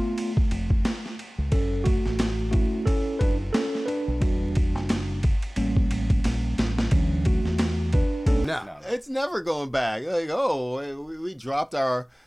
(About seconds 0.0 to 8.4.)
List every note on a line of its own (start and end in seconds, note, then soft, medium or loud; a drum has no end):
0.00 1.15 A3 medium
0.00 0.30 B3 soft
0.00 0.31 F4 medium
0.18 ride medium
0.37 kick medium
0.51 0.80 F1 medium
0.51 ride medium
0.70 kick medium
0.85 snare loud
0.85 hi-hat pedal medium
0.85 ride medium
1.06 snare soft
1.19 ride soft
1.38 1.50 C#2 medium
1.52 1.97 F#1 medium
1.52 1.84 C#4 medium
1.52 1.87 A4 medium
1.52 kick medium
1.52 ride medium
1.84 2.49 A3 medium
1.84 2.48 F#4 medium
1.84 kick medium
1.84 ride medium
2.06 2.63 A1 medium
2.06 snare soft
2.19 snare medium
2.19 hi-hat pedal medium
2.19 ride medium
2.51 2.85 A3 medium
2.51 2.86 C#4 soft
2.51 3.50 E4 medium
2.51 2.84 F#4 medium
2.51 kick medium
2.51 ride medium
2.85 3.19 C#4 medium
2.85 3.21 A4 loud
2.85 kick medium
2.85 ride medium
3.19 3.49 F#1 medium
3.19 3.37 D4 medium
3.19 3.35 B4 medium
3.19 kick medium
3.19 ride medium
3.53 3.86 C#4 medium
3.53 3.85 A4 loud
3.53 snare loud
3.53 hi-hat pedal medium
3.53 ride medium
3.75 snare soft
3.86 4.20 D4 medium
3.86 4.50 B4 medium
3.86 ride soft
4.08 4.20 B1 medium
4.20 4.75 E1 loud
4.20 5.18 G3 soft
4.20 5.19 D4 soft
4.20 5.19 F#4 medium
4.20 kick loud
4.20 ride medium
4.55 kick medium
4.55 ride medium
4.75 5.32 F#1 medium
4.75 snare soft
4.89 snare medium
4.89 hi-hat pedal medium
4.89 ride medium
5.23 kick medium
5.23 ride medium
5.42 ride soft
5.56 5.85 A1 medium
5.56 6.88 G3 medium
5.56 6.88 A#3 soft
5.56 6.88 C#4 medium
5.56 ride medium
5.77 kick medium
5.90 6.19 A1 medium
5.90 ride medium
6.10 kick medium
6.10 ride soft
6.24 6.53 A#1 medium
6.24 snare medium
6.24 hi-hat pedal soft
6.24 ride medium
6.58 6.86 A1 medium
6.58 snare medium
6.58 ride soft
6.78 snare medium
6.91 7.37 D2 loud
6.91 7.39 E3 medium
6.91 7.39 F#3 soft
6.91 7.39 C#4 medium
6.91 kick medium
6.91 ride medium
7.25 7.89 A3 medium
7.25 7.89 F#4 medium
7.25 kick medium
7.25 ride medium
7.45 8.02 E2 medium
7.45 snare soft
7.59 snare medium
7.59 hi-hat pedal medium
7.59 ride medium
7.93 8.25 D4 medium
7.93 8.28 B4 medium
7.93 kick medium
7.93 ride soft
8.26 8.45 B1 loud
8.26 8.45 A3 medium
8.26 8.45 C#4 medium
8.26 8.45 D4 medium
8.26 8.45 A4 medium
8.26 kick medium
8.26 ride medium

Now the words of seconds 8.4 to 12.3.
No. no, no. It's never going back. Like oh, we, we dropped our,